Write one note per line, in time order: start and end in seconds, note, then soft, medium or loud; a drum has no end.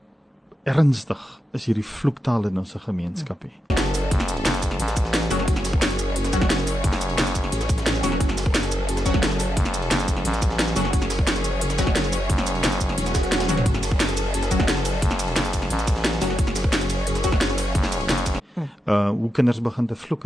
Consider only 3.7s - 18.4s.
3.70 4.10 F#1 loud
3.70 18.41 F#3 medium
3.70 18.41 C#4 medium
3.70 18.41 G#4 medium
3.70 5.47 A4 medium
3.70 impact medium
3.77 snare loud
3.77 closed hi-hat loud
3.77 ride medium
3.86 snare medium
3.86 shaker soft
3.94 snare soft
3.94 open hi-hat medium
3.94 ride medium
3.94 shaker medium
4.11 4.44 F#1 loud
4.11 kick loud
4.11 closed hi-hat medium
4.11 ride medium
4.20 snare medium
4.20 shaker soft
4.28 closed hi-hat medium
4.28 ride medium
4.28 shaker medium
4.37 ride soft
4.45 4.78 F#1 loud
4.45 snare loud
4.45 closed hi-hat medium
4.45 ride medium
4.54 snare soft
4.54 closed hi-hat soft
4.54 shaker soft
4.63 kick medium
4.63 closed hi-hat medium
4.63 ride medium
4.63 shaker medium
4.71 snare soft
4.80 5.29 A1 loud
4.80 closed hi-hat loud
4.80 ride medium
4.88 snare soft
4.88 closed hi-hat soft
4.88 shaker soft
4.97 kick loud
4.97 closed hi-hat medium
4.97 ride medium
4.97 shaker medium
5.05 snare soft
5.14 snare loud
5.14 closed hi-hat medium
5.14 ride medium
5.22 snare soft
5.22 shaker soft
5.31 5.46 F#1 loud
5.31 5.43 F#3 medium
5.31 5.43 C#4 medium
5.31 5.43 F#4 medium
5.31 snare medium
5.31 snare soft
5.31 open hi-hat medium
5.31 ride medium
5.31 shaker medium
5.39 snare soft
5.48 6.83 F#1 loud
5.48 8.19 C#5 medium
5.48 kick loud
5.48 closed hi-hat medium
5.48 ride medium
5.56 snare medium
5.56 shaker soft
5.65 snare medium
5.65 closed hi-hat medium
5.65 open hi-hat medium
5.65 shaker medium
5.73 kick loud
5.82 snare loud
5.82 closed hi-hat medium
5.82 ride medium
5.90 snare soft
5.90 closed hi-hat soft
5.90 shaker soft
5.99 closed hi-hat medium
5.99 ride medium
5.99 shaker medium
6.16 closed hi-hat medium
6.16 ride medium
6.24 snare medium
6.24 closed hi-hat soft
6.24 shaker soft
6.33 6.41 F#3 medium
6.33 6.41 C#4 medium
6.33 6.41 F#4 medium
6.33 kick medium
6.33 closed hi-hat medium
6.33 ride medium
6.33 shaker medium
6.42 kick loud
6.42 snare medium
6.50 snare loud
6.50 closed hi-hat medium
6.50 ride medium
6.58 snare medium
6.58 shaker soft
6.67 snare soft
6.67 open hi-hat medium
6.67 ride medium
6.67 shaker medium
6.84 7.17 F#1 loud
6.84 kick loud
6.84 closed hi-hat medium
6.84 ride medium
6.93 snare soft
6.93 shaker soft
7.01 closed hi-hat medium
7.01 ride medium
7.01 shaker medium
7.10 ride soft
7.18 7.51 F#1 loud
7.18 snare loud
7.18 closed hi-hat medium
7.18 ride medium
7.27 snare soft
7.27 closed hi-hat soft
7.27 shaker soft
7.35 kick medium
7.35 closed hi-hat medium
7.35 ride medium
7.35 shaker medium
7.44 snare soft
7.52 8.02 A1 loud
7.52 closed hi-hat medium
7.52 ride medium
7.61 snare soft
7.61 closed hi-hat soft
7.61 shaker soft
7.69 kick loud
7.69 closed hi-hat medium
7.69 ride medium
7.69 shaker medium
7.78 snare medium
7.78 closed hi-hat soft
7.86 snare loud
7.86 closed hi-hat medium
7.86 ride medium
7.95 snare soft
7.95 shaker soft
8.03 8.19 E1 loud
8.03 8.16 F#3 medium
8.03 8.16 C#4 medium
8.03 8.16 F#4 medium
8.03 snare medium
8.03 snare soft
8.03 open hi-hat medium
8.03 ride medium
8.03 shaker medium
8.12 snare soft
8.20 9.55 F#1 loud
8.20 10.92 A4 medium
8.20 kick loud
8.20 closed hi-hat medium
8.20 ride medium
8.29 snare soft
8.29 shaker soft
8.38 snare medium
8.38 closed hi-hat medium
8.38 open hi-hat medium
8.38 shaker medium
8.46 kick loud
8.55 snare loud
8.55 closed hi-hat medium
8.55 ride medium
8.63 snare soft
8.63 closed hi-hat soft
8.63 shaker soft
8.72 closed hi-hat medium
8.72 ride medium
8.72 shaker medium
8.89 closed hi-hat medium
8.89 ride medium
8.97 snare medium
8.97 closed hi-hat soft
8.97 shaker soft
9.06 9.13 F#3 medium
9.06 9.13 C#4 medium
9.06 9.13 F#4 medium
9.06 kick medium
9.06 closed hi-hat medium
9.06 ride medium
9.06 shaker medium
9.14 kick loud
9.14 snare medium
9.23 snare loud
9.23 closed hi-hat medium
9.23 ride medium
9.31 snare medium
9.31 shaker soft
9.40 snare soft
9.40 open hi-hat medium
9.40 ride medium
9.40 shaker medium
9.57 9.90 F#1 loud
9.57 kick loud
9.57 closed hi-hat medium
9.57 ride medium
9.65 snare soft
9.65 shaker soft
9.74 closed hi-hat medium
9.74 ride medium
9.74 shaker medium
9.82 ride soft
9.91 10.24 F#1 loud
9.91 snare loud
9.91 closed hi-hat medium
9.91 ride medium
9.99 snare soft
9.99 closed hi-hat soft
9.99 shaker soft
10.08 kick medium
10.08 closed hi-hat medium
10.08 ride medium
10.08 shaker medium
10.17 snare soft
10.25 10.75 A1 loud
10.25 closed hi-hat loud
10.25 ride medium
10.34 snare soft
10.34 closed hi-hat soft
10.34 shaker soft
10.42 kick loud
10.42 closed hi-hat medium
10.42 ride medium
10.42 shaker medium
10.51 snare soft
10.59 snare loud
10.59 closed hi-hat medium
10.59 ride medium
10.68 snare soft
10.68 shaker soft
10.76 10.92 F#1 loud
10.76 10.88 F#3 medium
10.76 10.88 C#4 medium
10.76 10.88 F#4 medium
10.76 snare medium
10.76 snare soft
10.76 open hi-hat medium
10.76 ride medium
10.76 shaker medium
10.85 snare soft
10.93 12.28 F#1 loud
10.93 13.65 C#5 medium
10.93 kick loud
10.93 closed hi-hat loud
10.93 ride medium
11.02 snare soft
11.02 shaker soft
11.10 snare medium
11.10 closed hi-hat medium
11.10 open hi-hat medium
11.10 shaker medium
11.19 kick loud
11.27 snare loud
11.27 closed hi-hat medium
11.27 ride medium
11.36 snare soft
11.36 closed hi-hat soft
11.36 shaker soft
11.44 closed hi-hat medium
11.44 ride medium
11.44 shaker medium
11.61 closed hi-hat loud
11.61 ride medium
11.70 snare medium
11.70 closed hi-hat soft
11.70 shaker soft
11.78 11.86 F#3 medium
11.78 11.86 C#4 medium
11.78 11.86 F#4 medium
11.78 kick medium
11.78 snare loud
11.78 closed hi-hat medium
11.78 ride medium
11.78 shaker medium
11.87 kick loud
11.87 snare medium
11.95 snare loud
11.95 closed hi-hat loud
11.95 ride medium
12.04 snare medium
12.04 shaker soft
12.13 snare soft
12.13 open hi-hat medium
12.13 ride medium
12.13 shaker medium
12.30 12.62 F#1 loud
12.30 kick loud
12.30 closed hi-hat loud
12.30 ride medium
12.38 snare soft
12.38 shaker soft
12.47 closed hi-hat medium
12.47 ride medium
12.47 shaker medium
12.55 ride soft
12.64 12.96 F#1 loud
12.64 snare loud
12.64 closed hi-hat loud
12.64 ride medium
12.72 snare soft
12.72 closed hi-hat soft
12.72 shaker soft
12.81 kick medium
12.81 closed hi-hat medium
12.81 ride medium
12.81 shaker medium
12.89 snare soft
12.98 13.45 E1 loud
12.98 closed hi-hat loud
12.98 ride medium
12.98 swell medium
13.06 snare soft
13.06 closed hi-hat soft
13.06 shaker soft
13.15 kick loud
13.15 snare loud
13.15 closed hi-hat medium
13.15 ride medium
13.15 shaker medium
13.23 snare soft
13.23 closed hi-hat soft
13.32 snare loud
13.32 closed hi-hat loud
13.32 ride medium
13.40 snare loud
13.40 closed hi-hat soft
13.40 high tom medium
13.40 ride medium
13.40 shaker soft
13.45 13.65 D#1 loud
13.49 13.61 F#3 medium
13.49 13.61 C#4 medium
13.49 13.61 F#4 medium
13.49 snare soft
13.49 open hi-hat medium
13.49 mid tom medium
13.49 shaker medium
13.57 snare soft
13.57 mid tom medium
13.57 ride medium
13.66 15.01 F#1 loud
13.66 16.38 A4 medium
13.66 kick loud
13.66 closed hi-hat loud
13.66 ride medium
13.74 snare medium
13.74 shaker soft
13.83 snare medium
13.83 closed hi-hat medium
13.83 open hi-hat medium
13.83 ride medium
13.83 shaker medium
13.91 kick loud
14.00 snare loud
14.00 closed hi-hat loud
14.00 ride medium
14.09 snare soft
14.09 closed hi-hat soft
14.09 shaker soft
14.17 closed hi-hat medium
14.17 ride medium
14.17 shaker medium
14.34 closed hi-hat loud
14.34 ride medium
14.43 snare medium
14.43 closed hi-hat soft
14.43 shaker soft
14.51 14.59 F#3 medium
14.51 14.59 C#4 medium
14.51 14.59 F#4 medium
14.51 kick medium
14.51 closed hi-hat medium
14.51 ride medium
14.51 shaker medium
14.60 kick loud
14.60 snare medium
14.68 snare loud
14.68 closed hi-hat loud
14.68 ride medium
14.77 snare medium
14.77 shaker soft
14.85 snare soft
14.85 open hi-hat medium
14.85 ride medium
14.85 shaker medium
15.02 15.35 F#1 loud
15.02 kick loud
15.02 closed hi-hat medium
15.02 ride medium
15.11 snare medium
15.11 shaker soft
15.19 closed hi-hat medium
15.19 ride medium
15.19 shaker medium
15.28 ride soft
15.36 15.69 F#1 loud
15.36 snare loud
15.36 closed hi-hat medium
15.36 ride medium
15.45 snare soft
15.45 closed hi-hat soft
15.45 shaker soft
15.53 kick medium
15.53 closed hi-hat medium
15.53 ride medium
15.53 shaker medium
15.62 snare soft
15.70 16.20 A1 loud
15.70 closed hi-hat loud
15.70 ride medium
15.79 snare soft
15.79 closed hi-hat soft
15.79 shaker soft
15.87 kick loud
15.87 closed hi-hat medium
15.87 ride medium
15.87 shaker medium
15.96 snare medium
16.04 snare loud
16.04 closed hi-hat loud
16.04 ride medium
16.13 snare soft
16.13 shaker soft
16.22 16.37 F#1 medium
16.22 16.34 F#3 medium
16.22 16.34 C#4 medium
16.22 16.34 F#4 medium
16.22 snare medium
16.22 snare soft
16.22 open hi-hat medium
16.22 ride medium
16.22 shaker medium
16.30 snare soft
16.39 17.74 F#1 loud
16.39 18.41 C#5 medium
16.39 kick loud
16.39 closed hi-hat medium
16.39 ride medium
16.47 snare soft
16.47 shaker soft
16.56 snare medium
16.56 closed hi-hat medium
16.56 open hi-hat medium
16.56 ride medium
16.56 shaker medium
16.64 kick loud
16.73 snare loud
16.73 closed hi-hat medium
16.73 ride medium
16.81 snare soft
16.81 closed hi-hat soft
16.81 shaker soft
16.90 closed hi-hat medium
16.90 ride medium
16.90 shaker medium
17.07 closed hi-hat medium
17.07 ride medium
17.15 snare medium
17.15 closed hi-hat soft
17.15 shaker soft
17.24 17.32 F#3 medium
17.24 17.31 C#4 medium
17.24 17.32 F#4 medium
17.24 kick medium
17.24 closed hi-hat medium
17.24 ride medium
17.24 shaker medium
17.32 kick loud
17.32 snare medium
17.41 snare loud
17.41 closed hi-hat medium
17.41 ride medium
17.49 snare medium
17.49 shaker soft
17.58 snare soft
17.58 open hi-hat medium
17.58 ride medium
17.58 shaker medium
17.75 18.08 F#1 loud
17.75 kick loud
17.75 closed hi-hat medium
17.75 ride medium
17.84 snare soft
17.84 shaker soft
17.92 closed hi-hat medium
17.92 ride medium
17.92 shaker medium
18.01 ride soft
18.09 18.41 F#1 loud
18.09 snare loud
18.09 closed hi-hat medium
18.09 ride medium
18.18 snare soft
18.18 closed hi-hat soft
18.18 shaker soft
18.26 kick medium
18.26 closed hi-hat medium
18.26 ride medium
18.26 shaker medium
18.35 snare soft